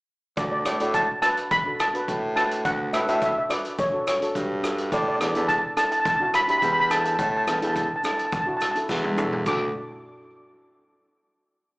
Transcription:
0.37 D2 D5, kick, closed hi-hat, shaker
0.45 D5
0.52 D5
0.59 D5
0.65 A2 D4 F#4 A4 D5, cross-stick, closed hi-hat, shaker
0.74 D5
0.80 A2 D4 F#4 A4 D5, closed hi-hat, shaker
0.94 A5, kick, closed hi-hat, shaker
1.22 D4 F#4 B4 A5, cross-stick, closed hi-hat, shaker
1.37 closed hi-hat, shaker
1.51 B5, kick, closed hi-hat, shaker
1.65 D4 F#4 A4
1.80 A5, cross-stick, closed hi-hat, shaker
1.94 D4 F#4 B4, closed hi-hat
2.08 A2, kick, closed hi-hat, shaker
2.36 D4 F#4 B4 A5, cross-stick, closed hi-hat
2.51 closed hi-hat
2.65 D2 F#5, kick, closed hi-hat, shaker
2.93 A2 D4 F#4 B4 E5, cross-stick, closed hi-hat, shaker
3.01 E5
3.06 A2 D4 F#4 A4 E5, closed hi-hat, shaker
3.16 E5
3.22 E5, kick, closed hi-hat, shaker
3.31 E5
3.38 E5
3.49 D4 F#4 B4 D5, cross-stick, closed hi-hat, shaker
3.65 closed hi-hat, shaker
3.78 C#5, kick, closed hi-hat, shaker
3.92 D4 F#4 A4
4.07 C#5, cross-stick, closed hi-hat, shaker
4.21 D4 F#4 A4, closed hi-hat
4.35 G2, kick, closed hi-hat, shaker
4.62 D4 F#4 A4, cross-stick, closed hi-hat, shaker
4.78 closed hi-hat
4.92 A2 D5, kick, closed hi-hat, shaker
5.01 D5
5.08 D5
5.16 D4 D5
5.20 E2 E4 A4 D5, cross-stick, closed hi-hat, shaker
5.31 D4 E4 D5, closed hi-hat
5.36 E2 A4 D5, shaker
5.48 A5, kick, closed hi-hat, shaker
5.76 D4 E4 A4 A5, cross-stick, closed hi-hat, shaker
5.92 A5, closed hi-hat, shaker
6.00 A5
6.05 A5, kick, closed hi-hat, shaker
6.15 D4 A5
6.20 E4 F#4 A5
6.34 B5, cross-stick, closed hi-hat, shaker
6.43 B5
6.47 D4 E4 G4 B5, closed hi-hat
6.58 B5
6.62 E2 B5, kick, closed hi-hat, shaker
6.73 B5
6.80 B5
6.90 D4 E4 A4 A5, cross-stick, closed hi-hat, shaker
6.98 A5
7.05 A5, closed hi-hat
7.13 A5
7.19 A2 A5, kick, closed hi-hat, shaker
7.30 A5
7.37 A5
7.44 E2 D4 A5, cross-stick, closed hi-hat, shaker
7.48 E4 A4 A5
7.61 E2 D4 E4 A4, closed hi-hat
7.67 A5
7.74 A5, kick, closed hi-hat, shaker
7.82 A5
7.89 A5
7.96 A5
8.03 D4 E4 A4 A5, cross-stick, closed hi-hat, shaker
8.10 A5
8.18 A5, closed hi-hat, shaker
8.25 A5
8.32 A5, kick, closed hi-hat, shaker
8.40 A5
8.45 D4 E4 F#4 A5
8.57 A5, shaker
8.61 A5, cross-stick, closed hi-hat
8.71 D4 A5
8.75 E4 A4, closed hi-hat
8.89 E2, kick, snare, shaker
9.04 high tom
9.17 D4 E4 A4, mid tom, shaker
9.32 floor tom
9.46 D2 D4 F#4 A4 D6, kick, crash, shaker

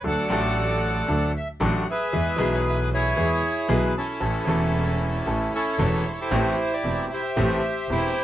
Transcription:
0.04 D2 D3 F#3 A3 D4 A4 D5 F#5
0.28 A1 A2 F#3 A3 D4 A4
1.08 D2 D3 F#3 A3 D4 A4
1.37 E5
1.60 A1 A2 F#3 A3 D4 A4
1.64 F#5
1.90 G#4 B4 E5
2.13 E2 E3 G#3 B3 G#4
2.36 B1 B2 E3 G#3 B3
2.41 G#4
2.55 C#5
2.68 E5
2.94 E4 G#4 C#5
3.16 E2 E3 G#3 B3 G#4
3.68 B1 B2 E3 G#3 B3 G#4 B4
3.97 C#4 E4 A4
4.20 A1 A2 E3 A3 C#4 A4
4.45 E1 E2 E3 A3 C#4
4.49 A4
5.26 A1 A2 E3 A3 C#4 A4
5.55 E4 A4 C#5
5.79 E1 E2 E3 A3 C#4 A4
6.08 C5
6.13 C#5
6.21 E4 G4 C5
6.31 A1 A2 E3 A3 C4 G4
6.73 G4 D5
6.84 E1 E2 E3 A3 C4 G4
7.13 G4 C5 E5
7.37 A1 A2 E3 A3 C4 G4
7.89 E1 E2 E3 A3 C4 E4 G4 C5

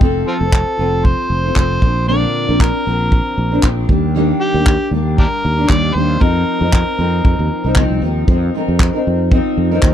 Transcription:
0.00 F1 F3 C4 F4 A4, kick
0.28 C4 F4 A4
0.40 F1 C4 F4 A4
0.53 kick, clap
0.77 F1 F3 C4 F4 A4
1.05 C5, kick
1.30 F1
1.43 C4 F4 A4
1.56 F1 F3 C4 F4 A4 C5, kick, clap
1.81 A#1 F3 C4 D4 A#4, kick
2.07 A#2 D3 F3 C4 D4 A#4 D5
2.47 A#1 F3 C4 D4 A#4
2.60 A#4, kick, clap
2.85 A#1 F3 C4 D4 A#4
3.12 kick
3.38 A#1
3.51 F3 C4 D4 A#4
3.62 A#1 F3 C4 D4 A#4, kick, clap
3.89 D#2 G3 A#3 D4 G4, kick
4.15 D#3 G3 A#3 D4 G4
4.41 G4
4.54 D#2 A#3 D4 G4
4.66 kick, clap
4.91 D#2 G3 A#3 D4 G4
5.18 D4 G4 A#4, kick
5.45 D#2
5.57 A#3 D4 G4
5.69 D#2 G3 A#3 D4 G4 D5, kick, clap
5.94 D#2 G3 A#3 D4 G4 C5
6.19 F2 F3 C4 D#4 A#4, kick
6.60 F2 C4 D#4 A#4
6.73 kick, clap
6.97 F2 F3 C4 D#4 A#4
7.25 F2, kick
7.39 D#2
7.64 C2 C4 D#4 A#4
7.75 F3 C4 D#4 A#4, kick, clap
7.90 C2
8.02 D#2 F3 C4 D#4 A#4
8.28 F2 F3 C4 D#4 A#4, kick
8.54 F3 C4 D#4 A#4
8.68 F2
8.80 kick, clap
8.93 C4 D#4 A#4
9.07 F2
9.31 F3 C4 D#4 A#4, kick
9.57 F2
9.71 F3 C4 D#4 A#4
9.83 D#2, kick, clap

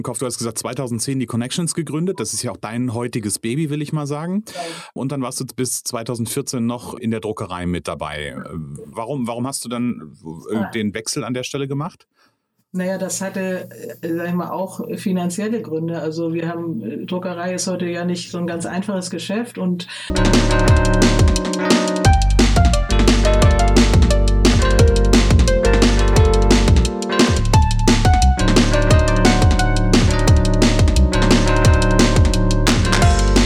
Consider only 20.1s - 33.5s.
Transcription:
Already playing: F#3 D4 D#4 D#5
20.15 D1 F#3 D4 D#4 C5, closed hi-hat
20.25 snare
20.33 snare, closed hi-hat
20.49 F#3 D4 D#4 C5, closed hi-hat
20.59 closed hi-hat
20.64 D1 F#3 D4, kick, closed hi-hat
20.69 D#4 C5
20.77 closed hi-hat
20.85 closed hi-hat
20.94 closed hi-hat
21.02 snare, closed hi-hat
21.19 F#1, kick, closed hi-hat
21.28 snare, closed hi-hat
21.36 closed hi-hat
21.45 snare
21.53 closed hi-hat
21.59 F#3 D4
21.63 D#4 D#5
21.70 snare, closed hi-hat
21.88 closed hi-hat
21.96 closed hi-hat
22.05 G1 G5, kick, closed hi-hat
22.13 closed hi-hat
22.22 closed hi-hat
22.30 closed hi-hat
22.39 snare, closed hi-hat
22.56 A#1 F5, kick, closed hi-hat
22.65 snare, closed hi-hat
22.73 F1 D5, closed hi-hat
22.89 G1 G3 A#3 F4 A4, closed hi-hat
22.99 snare
23.08 snare, closed hi-hat
23.23 G3 A#3 F4 A4 D#5, closed hi-hat
23.34 closed hi-hat
23.39 G1 G3 A#3 D5, kick, closed hi-hat
23.43 F4 A4
23.51 closed hi-hat
23.59 F5, closed hi-hat
23.68 closed hi-hat
23.76 snare, closed hi-hat
23.93 A#1, kick, closed hi-hat
24.02 snare, closed hi-hat
24.10 G1 D5, closed hi-hat
24.28 closed hi-hat
24.45 snare, closed hi-hat
24.53 kick
24.59 G3 A#3 C5, closed hi-hat
24.63 F4 C5
24.71 closed hi-hat
24.79 G1 A#4, kick, closed hi-hat
24.88 closed hi-hat
24.96 closed hi-hat
25.05 closed hi-hat
25.13 snare, closed hi-hat
25.30 A#1, kick, closed hi-hat
25.39 snare, closed hi-hat
25.48 F1 C5, closed hi-hat
25.63 G1 G3 A#3 F4 A#4 A5, closed hi-hat
25.73 snare
25.82 snare, closed hi-hat
25.97 G3 A#3 F4 A4, closed hi-hat
26.08 closed hi-hat
26.13 G1 G3 A#3 A4, kick, closed hi-hat
26.17 F4 A4
26.25 closed hi-hat
26.34 closed hi-hat
26.42 closed hi-hat
26.51 snare, closed hi-hat
26.68 A#1, kick, closed hi-hat
26.76 snare, closed hi-hat
26.85 closed hi-hat
27.02 closed hi-hat
27.09 G3 A#3 F4 C5
27.19 snare, closed hi-hat
27.28 kick
27.36 D1, closed hi-hat
27.45 closed hi-hat
27.53 D1 A5, kick, closed hi-hat
27.62 closed hi-hat
27.71 closed hi-hat
27.79 closed hi-hat
27.88 snare, closed hi-hat
28.05 F#1 F#5, kick, closed hi-hat
28.14 snare, closed hi-hat
28.22 C2, closed hi-hat
28.37 D1 F#3 D4 D#4 C5, closed hi-hat
28.48 snare
28.56 snare, closed hi-hat
28.72 F#3 D4 D#4 C5 D5, closed hi-hat
28.82 closed hi-hat
28.87 D1 F#3 D4 D#5, kick, closed hi-hat
28.91 D#4 C5
28.99 closed hi-hat
29.08 D5, closed hi-hat
29.16 closed hi-hat
29.25 F#5, snare, closed hi-hat
29.42 F#1, kick, closed hi-hat
29.51 snare, closed hi-hat
29.59 D1 F#5, closed hi-hat
29.76 closed hi-hat
29.93 snare, closed hi-hat
30.02 kick
30.07 F#3 D4, closed hi-hat
30.12 D#4 D#5
30.19 closed hi-hat
30.27 D1, kick, closed hi-hat
30.37 closed hi-hat
30.45 closed hi-hat
30.54 closed hi-hat
30.62 snare, closed hi-hat
30.79 F#1, kick, closed hi-hat
30.88 snare, closed hi-hat
30.96 C2, closed hi-hat
31.12 D1 F#3 D4 D#4 C5, closed hi-hat
31.22 snare
31.31 snare, closed hi-hat
31.46 F#3 D4 D#4 C5, closed hi-hat
31.56 closed hi-hat
31.62 D1 F#3 D4, kick, closed hi-hat
31.66 D#4 C5
31.74 closed hi-hat
31.82 closed hi-hat
31.91 closed hi-hat
31.99 snare, closed hi-hat
32.16 F#1, kick, closed hi-hat
32.25 snare, closed hi-hat
32.33 D1, closed hi-hat
32.51 closed hi-hat
32.68 snare, clap, closed hi-hat
32.76 kick
32.83 G3 A#3 F4 C5, closed hi-hat
32.94 clap, closed hi-hat
32.99 G1 G3 A#3 F5, kick, closed hi-hat, crash
33.03 F4 A4
33.11 closed hi-hat
33.19 closed hi-hat
33.28 closed hi-hat
33.36 snare, closed hi-hat

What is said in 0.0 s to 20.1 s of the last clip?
Kopf, du hast gesagt 2010 die Connections gegründet. Das ist ja auch dein heutiges Baby, will ich mal sagen. Und dann warst du bis 2014 noch in der Druckerei mit dabei. Warum, warum hast du dann äh, den Wechsel an der Stelle gemacht? Naja, das hatte, äh, sag ich mal, auch finanzielle Gründe. Also wir haben, äh, Druckerei ist heute ja nicht so ein ganz einfaches Geschäft und